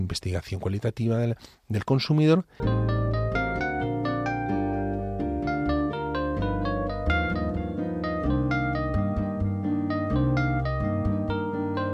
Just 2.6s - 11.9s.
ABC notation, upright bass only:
X:1
M:4/4
L:1/8
Q:1/4=128
K:Cm
V:1 name="Upright bass" clef=bass
=A,,,3 A,,, D,, ^A,,,3 | G,,,3 D,, D,, D,,3 | G,,,3 ^D,, D,, D,,3 | C,,3 G,, G,, G,,3 |
C,,3 G,, G,, G,,3 |]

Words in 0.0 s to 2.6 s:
investigación cualitativa del, del consumidor